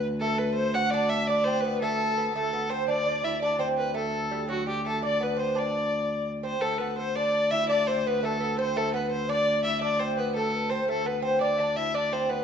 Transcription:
Already playing: D2
0.20 A3 A4
0.38 B4
0.54 C5
0.74 F#4 F#5
0.90 D4 D5
0.95 D5
1.09 E5
1.27 D4 D5
1.44 C4 C5
1.61 B3 B4
1.65 B4
1.81 A3 A4
2.17 B3
2.34 D2 A3 A4
2.53 B3
2.69 C4 C5
2.88 D4 D5
3.06 D4 D5
3.24 E4 E5
3.42 D4 D5
3.55 D5
3.59 C4 C5
3.77 B4
3.94 A3 A4
4.31 G3
4.49 F#3 F#4
4.67 G3 G4
4.86 A3 A4
5.03 D4 D5
5.20 B3 B4
5.36 C4 C5
5.55 D4 D5
6.43 C4 C5
6.61 D2 A3 A4
6.78 B3 B4
6.98 C5
7.15 D4 D5
7.51 E4 E5
7.65 D5 E5
7.70 D4 D5
7.87 C4 C5
8.05 B3 B4
8.23 A3 A4
8.40 B3
8.57 C4 C5
8.75 A3 A4
8.94 B3 B4
9.11 C5
9.29 D4 D5
9.64 E4 E5
9.81 D4 D5
9.99 C4 C5
10.17 B3 B4
10.35 A3 A4
10.54 B4
10.70 C4 C5
10.88 D2 A3 A4
11.05 B3 B4
11.22 C4 C5
11.41 D4 D5
11.55 D5 E5
11.60 D4
11.76 E4 E5
11.94 D4 D5
12.13 C4 C5
12.29 B3 B4

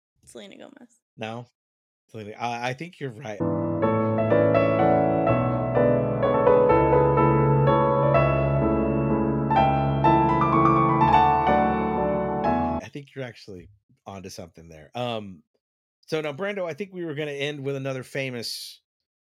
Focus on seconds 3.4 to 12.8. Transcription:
Already playing: G#2 E3 B3 D4 B4 E5
3.82 A2 A4 C#5
4.18 E5
4.30 E3 A3 C#4 B4 D5
4.55 C#5 E5
4.79 E3 A3 C#4 D5 F#5
5.27 B1 C#5 E5
5.75 D3 G#3 B3 B4 D5
6.23 D3 G#3 B3 C#5
6.34 A4
6.47 G#4 B4
6.69 C#2 E4 A4
6.93 G#4 B4
7.17 C#3 A3 E4 A4
7.67 C#3 A3 E4 A4 C#5
8.03 D5
8.14 C#2 C#5 E5
8.61 C#3 A3 E4
9.09 C#3 A3 E4
9.50 A5
9.56 C#2 E5 G5
10.04 E3 A3 E4 E5 A5
10.29 B5
10.41 D6
10.53 E3 A3 E4 C#6
10.65 D6
10.76 C#6
10.89 B5
11.01 D2 A5
11.08 G#5
11.13 F#5 A5
11.47 F#3 A3 D4 D5 F#5
11.97 F#3 A3 D4
12.44 E2 E5 G#5

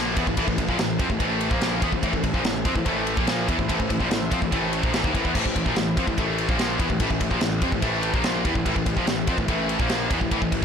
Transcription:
Already playing: A#1 A#2 F3 A#3 E4 A4 C5
0.17 E2 E3 B3, kick, ride
0.27 A1 A2 E3, kick
0.37 A1 A2 E3, kick, ride
0.48 A1 A2 E3, kick
0.58 A1 A2 E3, kick, ride
0.69 A#1 A#2 F3, kick
0.79 A1 A2 E3, snare, ride
0.99 F2 F3 C4, kick, ride
1.10 A1 A2 E3, kick
1.20 A1 A2 E3 A3, kick, ride
1.41 ride
1.51 A#1 A#2 F3 A#3, kick
1.61 snare, ride
1.82 E2 E3 B3, kick, ride
1.92 A1 A2 E3, kick
2.03 A1 A2 E3, kick, ride
2.13 A1 A2 E3, kick
2.23 A1 A2 E3, kick, ride
2.34 A#1 A#2 F3, kick
2.44 A1 A2 E3, snare, ride
2.65 F2 F3 C4, kick, ride
2.75 A1 A2 E3, kick
2.85 A1 A2 E3 A3, kick, ride
3.07 ride
3.16 A#1 A#2 F3 A#3, kick
3.27 snare, ride
3.48 E2 E3 B3, kick, ride
3.58 A1 A2 E3, kick
3.68 A1 A2 E3, kick, ride
3.80 A1 A2 E3, kick
3.89 A1 A2 E3, kick, ride
4.00 A#1 A#2 F3, kick
4.10 A1 A2 E3, snare, ride
4.31 F2 F3 C4, kick, ride
4.42 A1 A2 E3, kick
4.52 A1 A2 E3 A3, kick, ride
4.73 ride
4.83 A#1 A#2 F3, kick
4.94 A1 A2 E3, snare, ride
5.04 D#2 D#3 A#3, kick
5.14 A1 A2 E3, kick, ride
5.25 E2 E3 B3, kick
5.34 A1 A2 E3 G4, kick, crash
5.45 A1 A2 E3, kick
5.56 A1 A2 E3, kick, ride
5.66 A#1 A#2 F3, kick
5.76 A1 A2 E3, snare, ride
5.97 F2 F3 C4, kick, ride
6.07 A1 A2 E3, kick
6.18 A1 A2 E3 A3, kick, ride
6.38 ride
6.49 A#1 A#2 F3 A#3, kick
6.59 snare, ride
6.79 E2 E3 B3, kick, ride
6.90 A1 A2 E3, kick
7.00 A1 A2 E3, kick, ride
7.10 A1 A2 E3, kick
7.20 A1 A2 E3, kick, ride
7.31 A#1 A#2 F3, kick
7.41 A1 A2 E3, snare, ride
7.62 F2 F3 C4, kick, ride
7.72 A1 A2 E3, kick
7.82 A1 A2 E3 A3, kick, ride
8.03 ride
8.14 A#1 A#2 F3 A#3, kick
8.24 snare, ride
8.45 E2 E3 B3, kick, ride
8.55 A1 A2 E3, kick
8.65 A1 A2 E3, kick, ride
8.76 A1 A2 E3, kick
8.86 A1 A2 E3, kick, ride
8.96 A#1 A#2 F3, kick
9.07 A1 A2 E3, snare, ride
9.27 F2 F3 C4, kick, ride
9.38 A1 A2 E3, kick
9.48 A1 A2 E3 A3, kick, ride
9.69 ride
9.80 A#1 A#2 F3 A#3, kick
9.89 snare, ride
10.11 E2 E3 B3, kick, ride
10.21 A1 A2 E3, kick
10.31 A1 A2 E3, kick, ride
10.42 A1 A2 E3, kick
10.52 A1 A2 E3, kick, ride

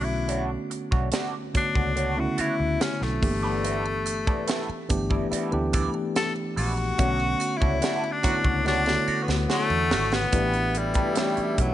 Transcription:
Already playing: B1 D3 A3 B3 C#4 F#4
0.04 E4
0.08 muted clean electric guitar stroke
0.28 A3 D4 F#4 C#5, closed hi-hat
0.71 muted clean electric guitar stroke, closed hi-hat
0.91 B1 A3 D4 F#4 C#5, kick
1.12 A3 D4 F#4 D5, snare, closed hi-hat
1.54 D3 A3 B3 D4 F#4 C#5, muted clean electric guitar stroke, muted fingered electric bass stroke, kick, closed hi-hat
1.75 C#2 A3 D4 F#4 C#5, kick
1.96 A3 D4 F#4 C#5, closed hi-hat
2.16 C#3 A3 B3 C#4 E4 F#4, muted clean electric guitar stroke
2.23 D3
2.38 A3 D4 E4 F#4 C#5, muted fingered electric bass stroke, closed hi-hat
2.59 D2, muted clean electric guitar stroke
2.80 C#4, muted clean electric guitar stroke, snare, closed hi-hat
3.01 B1 A3, muted clean electric guitar stroke, snare
3.21 G1 E3 A3 A#3 D4 G4, kick, open hi-hat
3.29 B3
3.43 B3 E4 A4 D5
3.64 B3 E4 A4 D5, closed hi-hat, muted triangle
3.86 muted triangle
4.06 muted clean electric guitar stroke, closed hi-hat, triangle
4.27 B3 E4 A4 D5, kick, muted triangle
4.47 B3 E4 A4 E5, snare, closed hi-hat, muted triangle
4.69 muted fingered electric bass stroke, muted triangle
4.89 G1 E3 A3 B3 D4 G4, muted clean electric guitar stroke, kick, closed hi-hat, triangle
5.10 B3 E4 A4 D5, kick, muted triangle
5.31 B3 E4 A4 D5, muted fingered electric bass stroke, closed hi-hat, muted triangle
5.52 D2 E3 A3 B3 D4 G4, muted clean electric guitar stroke, muted triangle
5.73 B3 E4 A4 D5, kick, closed hi-hat, triangle
5.94 muted clean electric guitar stroke, muted triangle
6.15 A4, muted clean electric guitar stroke, snare, closed hi-hat, muted triangle
6.36 muted triangle
6.56 A#1 B3 E4 F#4 A4 D5, open hi-hat, triangle
6.77 muted clean electric guitar stroke, muted triangle
6.98 B1 D3 A3 B3 C#4 D4 F#4 C#5, kick, closed hi-hat, muted triangle
7.20 muted triangle
7.40 muted clean electric guitar stroke, closed hi-hat, triangle
7.57 E4 C#5
7.61 C#2 A3 D4 F#4, kick, muted triangle
7.82 D3 F#3 A3 C#4 D4 F#4 D5, snare, closed hi-hat, muted triangle
8.04 muted triangle
8.12 D4
8.23 D3 F#3 A3 B3 C#4 E4 F#4 C#5, muted clean electric guitar stroke, muted fingered electric bass stroke, kick, closed hi-hat, triangle
8.44 C#2 A3 D4 F#4 C#5, kick, muted triangle
8.65 D3 F#3 A3 C#4 D4 F#4 C#5, snare, muted triangle
8.86 D3 A3 B3 F#4 C#5, muted clean electric guitar stroke, snare, muted triangle
9.07 A3 D4 F#4 C#5, muted fingered electric bass stroke, triangle
9.23 B3
9.28 D2, snare, muted triangle
9.49 D3 F#3 A3 C#4 F#4, muted clean electric guitar stroke, snare, muted triangle
9.70 E2, muted triangle
9.90 G#1 A3 D4 F#4 C#5, snare, triangle
10.11 B3, muted clean electric guitar stroke, snare, muted triangle
10.32 A1 B2 E3 A3 B3 D4 E4 G4 B4, kick, closed hi-hat
10.53 closed hi-hat
10.74 G3, muted clean electric guitar stroke, closed hi-hat
10.94 A3 D4 G4 B4, kick, closed hi-hat
11.15 E3 A3 B3 C#4 D4 G4 C#5 G5, snare, closed hi-hat
11.23 D4
11.37 muted fingered electric bass stroke, closed hi-hat
11.58 B1 F#3, muted clean electric guitar stroke, kick, closed hi-hat

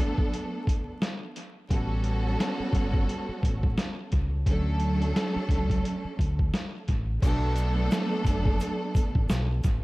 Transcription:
Already playing: F#3 A3 B3 D4 A4
0.18 kick
0.34 closed hi-hat
0.67 kick, closed hi-hat
1.02 snare, closed hi-hat
1.36 closed hi-hat
1.69 A1 G3 B3 C#4 F#4 A4, kick, closed hi-hat
2.04 closed hi-hat
2.40 snare, closed hi-hat
2.60 muted fingered electric bass stroke
2.73 G1, kick, closed hi-hat
2.94 kick
3.09 closed hi-hat
3.29 muted fingered electric bass stroke
3.43 A1, kick, closed hi-hat
3.63 kick
3.78 snare, closed hi-hat
4.12 C#2, kick, closed hi-hat
4.45 D2 F#3 A3 C#4 D4 A4, kick, closed hi-hat
4.80 closed hi-hat
5.02 closed hi-hat
5.16 snare, closed hi-hat
5.36 muted fingered electric bass stroke
5.49 C#2, kick, closed hi-hat
5.70 kick, closed hi-hat
5.85 closed hi-hat
6.05 muted fingered electric bass stroke
6.19 D2, kick, closed hi-hat
6.39 kick
6.54 snare, closed hi-hat
6.88 A1, kick, closed hi-hat
7.21 B1 F#3 A3 B3 D4 A4, kick, closed hi-hat, crash, shaker
7.56 closed hi-hat, shaker
7.91 snare, closed hi-hat, shaker
8.25 F#1, kick, closed hi-hat, shaker
8.46 kick
8.60 closed hi-hat, shaker
8.95 kick, closed hi-hat, shaker
9.15 A1, kick
9.29 B1, snare, closed hi-hat, shaker
9.64 A1, kick, closed hi-hat, shaker

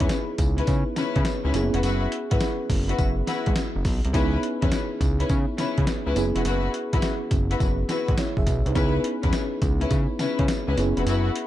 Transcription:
Already playing: B3 D#4 E4 G#4
0.00 E2 C#4 E4 B4, kick, closed hi-hat
0.09 snare, closed hi-hat, tambourine
0.38 C#2, kick, closed hi-hat, tambourine
0.58 C#4 E4 B4, closed hi-hat
0.67 C#3, kick, closed hi-hat, tambourine
0.96 C#3 C#4 E4 B4, snare, closed hi-hat, tambourine
1.16 C#3, kick, closed hi-hat
1.25 snare, closed hi-hat, tambourine
1.44 C#2 C#4 E4 B4
1.54 F#1 A#3 C#4 E4 G#4, closed hi-hat, tambourine
1.60 B3
1.73 F1 E4 F#4 B4, closed hi-hat
1.83 F#1 E4 F#4 B4, closed hi-hat, tambourine
2.12 closed hi-hat
2.31 G#1 E4 F#4 B4, kick, closed hi-hat
2.40 snare, closed hi-hat, tambourine
2.70 F#1, kick, open hi-hat, tambourine
2.89 E4 F#4 B4, closed hi-hat
2.98 F#1, kick, closed hi-hat, tambourine
3.27 E4 F#4 B4, snare, closed hi-hat, tambourine
3.46 G#1, kick, closed hi-hat
3.56 snare, closed hi-hat, tambourine
3.76 F#1
3.85 B1, kick, open hi-hat, tambourine
4.05 C2, closed hi-hat
4.13 C#2 B3 C#4 D#4 E4 G#4 B4, kick, closed hi-hat, tambourine
4.43 closed hi-hat
4.62 E2 C#4 E4 B4, kick, closed hi-hat
4.72 snare, closed hi-hat, tambourine
5.01 C#2, kick, closed hi-hat, tambourine
5.20 C#4 E4 B4, closed hi-hat
5.29 C#3, kick, closed hi-hat, tambourine
5.58 C#3 C#4 E4 B4, snare, closed hi-hat, tambourine
5.78 C#3, kick, closed hi-hat
5.87 snare, closed hi-hat, tambourine
6.06 C#2 C#4 E4 B4
6.15 F#1 B3 C#4 E4 G#4, closed hi-hat, tambourine
6.35 F1 E4 F#4 B4, closed hi-hat
6.45 F#1 E4 F#4 B4, closed hi-hat, tambourine
6.74 closed hi-hat
6.93 G#1 E4 F#4 B4, kick, closed hi-hat
7.02 snare, closed hi-hat, tambourine
7.31 F#1, kick, closed hi-hat, tambourine
7.50 E4 F#4 B4, closed hi-hat
7.60 F#1, kick, closed hi-hat, tambourine
7.89 E4 F#4 B4, snare, closed hi-hat, tambourine
8.08 G#1, kick, closed hi-hat
8.18 E4 C#5, snare, closed hi-hat, tambourine
8.37 F#1 G#4 E5, kick
8.47 B1, kick, closed hi-hat, tambourine
8.66 C2 D#4 B4, closed hi-hat
8.75 C#2 B3 C#4 D#4 E4 G#4 B4, kick, closed hi-hat, tambourine
9.04 closed hi-hat
9.23 E2 C#4 E4 B4, kick, closed hi-hat
9.33 snare, closed hi-hat, tambourine
9.62 C#2, kick, closed hi-hat, tambourine
9.81 C#4 E4 B4, closed hi-hat
9.90 C#3, kick, closed hi-hat, tambourine
10.19 C#3 C#4 E4 B4, snare, closed hi-hat, tambourine
10.39 C#3, kick, closed hi-hat
10.48 snare, closed hi-hat, tambourine
10.68 C#2 C#4 E4 B4
10.77 F#1 B3 C#4 E4 G#4, closed hi-hat, tambourine
10.97 F1 E4 F#4 B4, closed hi-hat
11.06 F#1 E4 F#4 B4, closed hi-hat, tambourine
11.36 closed hi-hat

